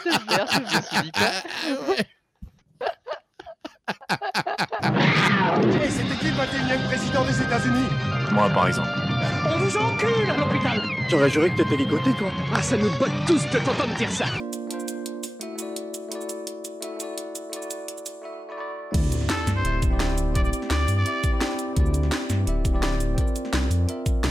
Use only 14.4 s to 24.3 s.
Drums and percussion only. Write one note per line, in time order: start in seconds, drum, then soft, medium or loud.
14.53 closed hi-hat medium
14.53 cabasa medium
14.71 closed hi-hat medium
14.80 cabasa soft
14.88 closed hi-hat medium
14.88 cabasa medium
15.06 closed hi-hat medium
15.23 open hi-hat medium
15.23 cabasa medium
15.41 closed hi-hat medium
15.59 closed hi-hat medium
15.59 cabasa medium
15.76 closed hi-hat medium
15.94 closed hi-hat medium
15.94 cabasa medium
16.12 closed hi-hat medium
16.21 cabasa soft
16.29 closed hi-hat medium
16.29 cabasa medium
16.47 closed hi-hat loud
16.65 closed hi-hat medium
16.65 cabasa medium
16.82 closed hi-hat loud
17.00 closed hi-hat medium
17.00 cabasa medium
17.18 closed hi-hat loud
17.35 closed hi-hat medium
17.35 cabasa medium
17.53 closed hi-hat loud
17.62 cabasa soft
17.71 closed hi-hat medium
17.71 cabasa medium
17.88 closed hi-hat loud
17.98 cabasa soft
18.06 open hi-hat medium
18.06 cabasa medium
18.94 kick loud
18.94 closed hi-hat loud
18.94 crash loud
19.04 cabasa soft
19.12 closed hi-hat medium
19.12 cabasa medium
19.21 snare soft
19.30 snare loud
19.30 closed hi-hat loud
19.47 snare medium
19.47 closed hi-hat medium
19.47 cabasa medium
19.65 closed hi-hat loud
19.82 kick loud
19.82 closed hi-hat medium
19.82 cabasa medium
20.00 snare loud
20.00 closed hi-hat loud
20.18 closed hi-hat medium
20.18 cabasa medium
20.35 kick loud
20.35 closed hi-hat medium
20.45 cabasa soft
20.53 closed hi-hat medium
20.53 cabasa medium
20.62 snare soft
20.71 snare loud
20.71 closed hi-hat medium
20.88 open hi-hat medium
20.88 cabasa medium
21.06 closed hi-hat medium
21.24 kick loud
21.24 closed hi-hat medium
21.24 cabasa medium
21.41 snare loud
21.41 closed hi-hat medium
21.59 closed hi-hat medium
21.59 cabasa medium
21.76 kick loud
21.76 closed hi-hat medium
21.86 cabasa soft
21.94 closed hi-hat medium
21.94 cabasa medium
22.03 snare soft
22.12 snare loud
22.12 closed hi-hat medium
22.30 snare medium
22.30 closed hi-hat medium
22.30 cabasa medium
22.47 closed hi-hat medium
22.65 kick loud
22.65 closed hi-hat medium
22.65 cabasa medium
22.83 snare loud
22.83 closed hi-hat medium
23.00 closed hi-hat medium
23.00 cabasa medium
23.18 kick loud
23.18 closed hi-hat medium
23.27 cabasa soft
23.36 closed hi-hat medium
23.36 cabasa medium
23.45 snare soft
23.53 snare loud
23.53 closed hi-hat medium
23.71 open hi-hat medium
23.71 cabasa medium
23.89 closed hi-hat medium
24.06 kick loud
24.06 closed hi-hat medium
24.06 cabasa medium
24.24 snare loud
24.24 closed hi-hat medium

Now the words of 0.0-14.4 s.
Vert, je me suis dit quoi Et c'était qui le 21 e président des États-Unis Moi, par exemple. On vous encule à l'hôpital J'aurais juré que t'étais ligoté, toi. Ah, ça nous botte tous de t'entendre dire ça